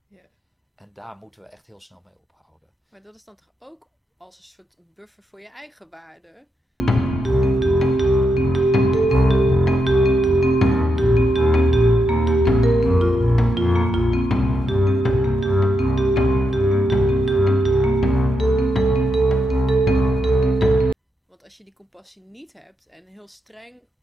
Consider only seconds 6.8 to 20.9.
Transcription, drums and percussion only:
6.88 frame drum medium
7.06 frame drum soft
7.44 frame drum soft
7.63 frame drum soft
7.81 frame drum soft
8.19 frame drum soft
8.37 frame drum soft
8.56 frame drum soft
8.74 frame drum medium
8.93 frame drum soft
9.30 frame drum soft
9.48 frame drum soft
9.67 frame drum soft
10.05 frame drum soft
10.24 frame drum soft
10.42 frame drum soft
10.61 frame drum medium
11.18 frame drum soft
11.36 frame drum soft
11.54 frame drum soft
11.91 frame drum soft
12.10 frame drum soft
12.47 frame drum medium
12.84 frame drum soft
13.20 frame drum soft
13.38 frame drum soft
13.76 frame drum soft
14.12 frame drum soft
14.31 frame drum medium
15.05 frame drum soft
15.44 frame drum soft
15.62 frame drum soft
16.17 frame drum soft
16.92 frame drum soft
17.29 frame drum soft
17.47 frame drum soft
18.03 frame drum soft
18.76 frame drum soft
19.12 frame drum soft
19.31 frame drum soft
19.87 frame drum soft
20.62 frame drum medium

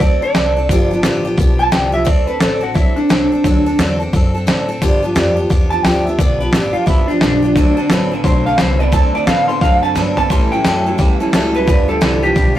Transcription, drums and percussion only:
0.00 kick loud
0.00 open hi-hat soft
0.35 snare loud
0.35 open hi-hat medium
0.69 kick loud
0.69 open hi-hat soft
1.03 snare loud
1.03 open hi-hat soft
1.38 kick loud
1.38 open hi-hat medium
1.72 snare loud
1.72 open hi-hat medium
2.07 kick loud
2.07 open hi-hat medium
2.41 snare loud
2.41 open hi-hat medium
2.75 kick loud
2.75 open hi-hat soft
3.10 snare loud
3.10 open hi-hat medium
3.44 kick loud
3.44 open hi-hat soft
3.79 snare loud
3.79 open hi-hat soft
4.13 kick loud
4.13 open hi-hat medium
4.48 snare loud
4.48 open hi-hat medium
4.82 kick medium
4.82 open hi-hat soft
5.16 snare loud
5.16 open hi-hat medium
5.50 kick loud
5.50 open hi-hat medium
5.85 snare loud
5.85 open hi-hat medium
6.19 kick loud
6.19 open hi-hat soft
6.53 snare loud
6.53 open hi-hat soft
6.87 kick loud
6.87 open hi-hat medium
7.21 snare loud
7.21 open hi-hat soft
7.56 kick loud
7.56 open hi-hat soft
7.90 snare loud
7.90 open hi-hat soft
8.24 kick loud
8.24 open hi-hat medium
8.58 snare loud
8.58 open hi-hat medium
8.92 kick loud
8.92 open hi-hat soft
9.27 snare loud
9.27 open hi-hat soft
9.61 kick loud
9.61 open hi-hat soft
9.96 snare medium
9.96 open hi-hat medium
10.17 floor tom medium
10.30 kick loud
10.30 open hi-hat soft
10.65 snare loud
10.65 open hi-hat soft
10.99 kick loud
10.99 open hi-hat medium
11.33 snare loud
11.33 open hi-hat medium
11.68 kick loud
11.68 open hi-hat soft
12.02 snare loud
12.02 open hi-hat soft
12.36 kick loud
12.36 open hi-hat soft

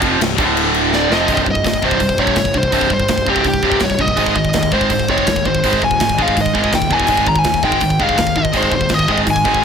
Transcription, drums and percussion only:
0.02 kick loud
0.02 crash medium
0.21 snare loud
0.21 crash medium
0.38 kick loud
0.38 crash medium
0.57 crash medium
0.74 crash medium
0.93 snare medium
1.12 snare medium
1.28 kick medium
1.28 open hi-hat medium
1.37 kick medium
1.46 kick medium
1.55 kick medium
1.64 kick medium
1.64 snare loud
1.64 open hi-hat medium
1.74 kick medium
1.82 kick medium
1.91 kick medium
2.00 kick medium
2.00 open hi-hat medium
2.09 kick medium
2.18 kick medium
2.27 kick medium
2.36 kick medium
2.36 snare loud
2.36 open hi-hat medium
2.45 kick medium
2.54 kick medium
2.63 kick medium
2.72 kick medium
2.72 open hi-hat medium
2.81 kick medium
2.90 kick medium
3.00 kick medium
3.08 kick medium
3.08 snare loud
3.08 open hi-hat medium
3.18 kick medium
3.26 kick medium
3.36 kick medium
3.44 kick medium
3.44 open hi-hat medium
3.54 kick medium
3.63 kick medium
3.72 kick medium
3.80 kick medium
3.80 snare loud
3.80 open hi-hat soft
3.90 kick medium
3.99 kick medium
4.08 kick medium
4.17 kick medium
4.17 open hi-hat soft
4.26 kick medium
4.36 kick medium
4.45 kick medium
4.53 kick medium
4.53 snare loud
4.53 open hi-hat medium
4.63 kick medium
4.72 kick medium
4.81 kick medium
4.90 kick medium
4.90 open hi-hat medium
4.99 kick medium
5.09 kick medium
5.18 kick medium
5.27 kick medium
5.27 snare loud
5.27 open hi-hat medium
5.36 kick medium
5.45 kick medium
5.55 kick medium
5.64 kick medium
5.64 open hi-hat medium
5.73 kick medium
5.82 kick medium
5.91 kick medium
6.00 kick medium
6.00 snare loud
6.00 open hi-hat medium
6.09 kick medium
6.19 kick medium
6.28 kick medium
6.37 kick medium
6.37 open hi-hat medium
6.46 kick medium
6.55 kick medium
6.64 kick medium
6.73 kick medium
6.73 snare medium
6.73 open hi-hat medium
6.82 kick medium
6.91 kick medium
7.00 kick medium
7.07 kick medium
7.07 open hi-hat soft
7.17 kick medium
7.27 kick medium
7.36 kick medium
7.44 kick medium
7.44 snare loud
7.44 open hi-hat medium
7.54 kick medium
7.63 kick medium
7.72 kick medium
7.81 kick medium
7.81 open hi-hat medium
7.90 kick medium
8.00 kick medium
8.09 kick medium
8.18 kick medium
8.18 snare loud
8.18 open hi-hat medium
8.27 kick medium
8.36 kick medium
8.45 kick medium
8.53 kick medium
8.53 open hi-hat medium
8.63 kick medium
8.72 kick medium
8.81 kick medium
8.89 kick medium
8.89 snare loud
8.89 open hi-hat medium
8.99 kick medium
9.08 kick medium
9.18 kick medium
9.27 kick medium
9.27 open hi-hat medium
9.36 kick medium
9.45 kick medium
9.55 kick medium

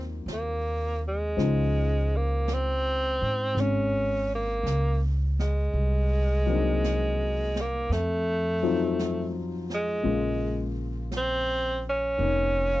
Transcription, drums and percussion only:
0.28 brush sweep soft
0.28 snare soft
0.28 hi-hat pedal soft
1.39 brush sweep soft
1.39 snare soft
2.48 brush sweep soft
2.48 snare soft
2.48 hi-hat pedal soft
3.57 brush sweep soft
3.57 snare soft
4.66 brush sweep soft
4.66 snare soft
4.66 hi-hat pedal soft
5.39 snare soft
5.75 brush sweep soft
6.84 brush sweep soft
6.84 snare soft
6.84 hi-hat pedal soft
7.56 snare soft
7.92 brush sweep soft
7.92 snare soft
8.99 brush sweep soft
8.99 snare soft
8.99 hi-hat pedal soft
9.70 snare soft
10.05 brush sweep soft
11.12 brush sweep soft
11.12 snare soft
11.12 hi-hat pedal soft
12.20 brush sweep soft

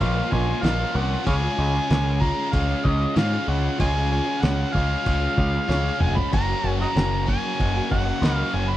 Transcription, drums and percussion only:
0.00 kick medium
0.00 crash medium
0.32 kick loud
0.64 snare loud
0.64 crash medium
1.27 kick loud
1.27 crash medium
1.90 snare loud
1.90 crash medium
2.22 kick medium
2.53 kick medium
2.53 crash medium
2.85 kick medium
3.16 snare loud
3.16 crash medium
3.80 kick loud
3.80 crash medium
4.43 snare loud
4.43 crash medium
4.75 kick medium
5.06 kick medium
5.06 crash medium
5.38 kick medium
5.70 snare medium
6.00 mid tom loud
6.17 floor tom medium
6.33 kick loud
6.33 crash medium
6.96 snare loud
6.96 crash medium
7.28 kick medium
7.60 kick medium
7.60 crash medium
7.91 kick medium
8.23 snare loud
8.23 crash medium

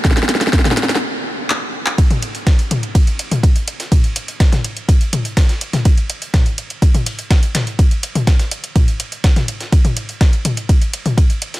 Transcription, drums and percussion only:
0.05 kick loud
0.05 snare loud
0.05 closed hi-hat medium
0.05 mid tom loud
0.11 snare medium
0.17 snare loud
0.17 closed hi-hat soft
0.23 snare medium
0.29 snare loud
0.29 closed hi-hat loud
0.35 snare medium
0.41 snare medium
0.41 closed hi-hat soft
0.47 snare medium
0.53 kick loud
0.53 snare loud
0.53 closed hi-hat medium
0.59 snare loud
0.65 snare medium
0.65 closed hi-hat soft
0.65 mid tom loud
0.71 snare loud
0.77 snare loud
0.77 closed hi-hat loud
0.83 snare loud
0.89 snare medium
0.89 closed hi-hat soft
0.95 snare medium
1.50 clap loud
1.86 clap medium
1.98 kick loud
1.98 closed hi-hat medium
1.98 ride medium
2.11 closed hi-hat soft
2.11 mid tom loud
2.22 closed hi-hat loud
2.22 ride medium
2.35 closed hi-hat soft
2.47 kick loud
2.47 snare loud
2.47 closed hi-hat medium
2.47 ride medium
2.59 closed hi-hat soft
2.71 closed hi-hat loud
2.71 mid tom loud
2.71 ride medium
2.83 closed hi-hat medium
2.83 ride soft
2.95 kick loud
2.95 closed hi-hat medium
2.95 ride medium
3.07 closed hi-hat soft
3.07 ride soft
3.19 closed hi-hat loud
3.19 ride medium
3.31 closed hi-hat soft
3.31 mid tom medium
3.43 kick loud
3.43 closed hi-hat medium
3.43 ride medium
3.56 closed hi-hat soft
3.68 closed hi-hat loud
3.68 ride medium
3.80 snare soft
3.80 closed hi-hat soft
3.92 kick loud
3.92 closed hi-hat medium
3.92 mid tom medium
3.92 ride medium
4.04 closed hi-hat soft
4.16 closed hi-hat loud
4.16 ride medium
4.28 closed hi-hat soft
4.40 kick loud
4.40 snare loud
4.40 closed hi-hat medium
4.40 ride medium
4.52 snare medium
4.52 closed hi-hat soft
4.52 mid tom loud
4.64 closed hi-hat loud
4.64 ride medium
4.77 closed hi-hat medium
4.89 kick loud
4.89 closed hi-hat medium
4.89 ride medium
5.01 closed hi-hat soft
5.13 closed hi-hat loud
5.13 mid tom medium
5.13 ride medium
5.25 closed hi-hat soft
5.37 kick loud
5.37 snare loud
5.37 closed hi-hat medium
5.37 ride medium
5.49 snare soft
5.49 closed hi-hat soft
5.61 closed hi-hat loud
5.61 ride medium
5.73 snare soft
5.73 closed hi-hat soft
5.73 mid tom medium
5.85 kick loud
5.85 closed hi-hat medium
5.85 ride medium
5.97 closed hi-hat soft
6.10 closed hi-hat loud
6.10 ride medium
6.22 closed hi-hat soft
6.34 kick loud
6.34 snare loud
6.34 closed hi-hat medium
6.34 mid tom medium
6.34 ride medium
6.46 closed hi-hat soft
6.58 closed hi-hat loud
6.58 ride medium
6.70 closed hi-hat medium
6.70 ride soft
6.82 kick loud
6.82 closed hi-hat medium
6.82 ride medium
6.94 closed hi-hat soft
6.94 mid tom medium
6.94 ride soft
7.06 closed hi-hat loud
7.06 open hi-hat medium
7.19 closed hi-hat soft
7.30 kick loud
7.30 snare loud
7.30 closed hi-hat medium
7.30 ride medium
7.43 closed hi-hat soft
7.55 snare loud
7.55 closed hi-hat loud
7.55 mid tom medium
7.55 ride medium
7.67 closed hi-hat soft
7.79 kick loud
7.79 closed hi-hat medium
7.79 ride medium
7.91 closed hi-hat soft
7.91 ride soft
8.03 closed hi-hat loud
8.03 ride medium
8.15 closed hi-hat soft
8.15 mid tom medium
8.27 kick loud
8.27 snare loud
8.27 closed hi-hat medium
8.27 ride medium
8.39 snare medium
8.39 closed hi-hat soft
8.51 closed hi-hat loud
8.51 ride medium
8.64 closed hi-hat medium
8.76 kick loud
8.76 closed hi-hat medium
8.76 mid tom medium
8.76 ride medium
8.88 closed hi-hat soft
9.00 closed hi-hat loud
9.00 ride medium
9.12 closed hi-hat soft
9.24 kick loud
9.24 snare loud
9.24 closed hi-hat medium
9.24 ride medium
9.36 snare soft
9.36 closed hi-hat soft
9.36 mid tom medium
9.48 closed hi-hat loud
9.48 ride medium
9.60 snare soft
9.60 closed hi-hat soft
9.72 kick loud
9.72 closed hi-hat medium
9.72 ride medium
9.85 closed hi-hat soft
9.85 mid tom medium
9.97 closed hi-hat loud
9.97 ride medium
10.09 closed hi-hat soft
10.21 kick loud
10.21 snare loud
10.21 closed hi-hat medium
10.21 ride medium
10.33 closed hi-hat soft
10.45 closed hi-hat loud
10.45 mid tom medium
10.45 ride medium
10.57 closed hi-hat medium
10.57 ride soft
10.69 kick loud
10.69 closed hi-hat medium
10.69 ride medium
10.82 closed hi-hat soft
10.82 ride soft
10.93 closed hi-hat loud
10.93 ride medium
11.06 closed hi-hat soft
11.06 mid tom medium
11.18 kick loud
11.18 closed hi-hat medium
11.18 ride medium
11.30 closed hi-hat soft
11.42 closed hi-hat loud
11.42 ride medium
11.54 snare soft
11.54 closed hi-hat soft

